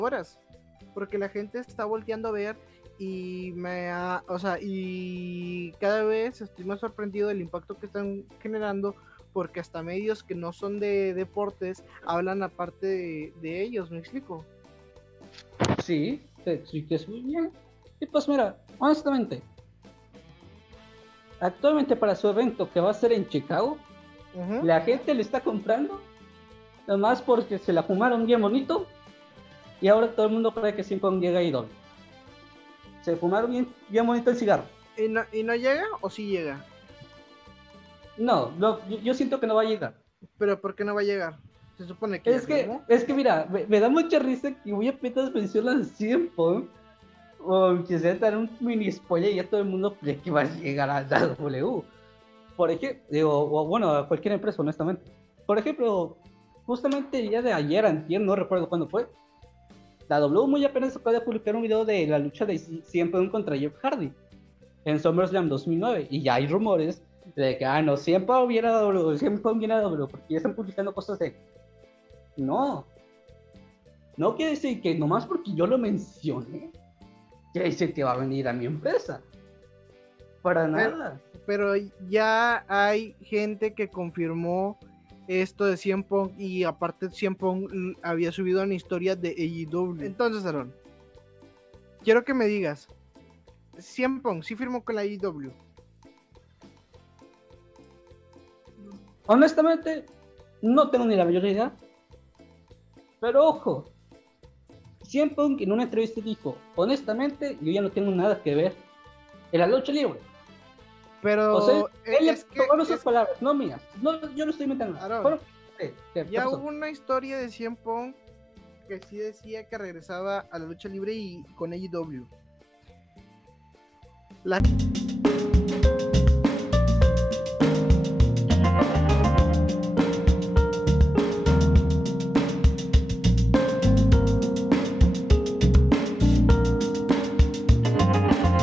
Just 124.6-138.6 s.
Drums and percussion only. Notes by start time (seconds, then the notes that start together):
124.64 kick, closed hi-hat, muted conga
124.79 closed hi-hat
124.95 closed hi-hat, muted conga
125.08 closed hi-hat
125.25 snare, high conga
125.38 closed hi-hat
125.54 kick, closed hi-hat, low conga
125.68 snare, closed hi-hat
125.83 kick, closed hi-hat
125.99 closed hi-hat
126.13 closed hi-hat, muted conga, low conga
126.27 kick, closed hi-hat
126.44 snare, high conga
126.59 closed hi-hat
126.73 closed hi-hat
126.87 closed hi-hat, high conga
127.02 kick, closed hi-hat, muted conga
127.17 closed hi-hat
127.31 closed hi-hat, muted conga
127.46 closed hi-hat
127.60 snare, high conga
127.75 closed hi-hat
127.90 kick, closed hi-hat, low conga
128.04 closed hi-hat
128.20 kick, closed hi-hat
128.37 closed hi-hat
128.50 closed hi-hat, muted conga, low conga
128.64 closed hi-hat
128.80 snare, high conga
128.95 closed hi-hat
129.09 snare, closed hi-hat
129.24 closed hi-hat, high conga
129.37 kick, closed hi-hat, muted conga
129.53 closed hi-hat
129.68 closed hi-hat, muted conga
129.83 closed hi-hat
129.97 snare, high conga
130.13 closed hi-hat
130.27 kick, closed hi-hat, low conga
130.42 closed hi-hat
130.57 kick, closed hi-hat, muted conga
130.73 closed hi-hat
130.87 closed hi-hat, muted conga, low conga
131.01 kick, closed hi-hat
131.17 snare, high conga
131.32 closed hi-hat
131.46 snare, closed hi-hat
131.61 closed hi-hat, high conga
131.76 kick, closed hi-hat, muted conga
131.90 closed hi-hat
132.06 closed hi-hat, muted conga
132.20 closed hi-hat
132.35 snare, high conga
132.49 closed hi-hat
132.64 kick, closed hi-hat
132.78 closed hi-hat
132.93 kick, closed hi-hat
133.09 closed hi-hat
133.24 closed hi-hat, muted conga, low conga
133.38 closed hi-hat
133.54 snare, high conga
133.68 closed hi-hat
133.82 closed hi-hat
133.97 closed hi-hat, high conga
134.12 kick, closed hi-hat, muted conga
134.27 closed hi-hat
134.42 closed hi-hat, muted conga
134.56 closed hi-hat
134.72 snare, high conga
134.85 closed hi-hat
135.01 kick, closed hi-hat, low conga
135.15 closed hi-hat
135.30 kick, closed hi-hat, muted conga
135.46 closed hi-hat
135.61 closed hi-hat, muted conga, low conga
135.74 kick, closed hi-hat
135.91 snare, high conga
136.06 closed hi-hat
136.20 open hi-hat
136.35 closed hi-hat, high conga
136.50 kick, closed hi-hat, muted conga
136.65 closed hi-hat
136.80 closed hi-hat, muted conga
136.95 closed hi-hat
137.09 snare, high conga
137.24 closed hi-hat
137.39 kick, closed hi-hat
137.54 closed hi-hat
137.69 kick, closed hi-hat, muted conga
137.85 closed hi-hat
137.99 closed hi-hat, muted conga, low conga
138.13 closed hi-hat
138.29 snare, high conga
138.45 closed hi-hat
138.59 closed hi-hat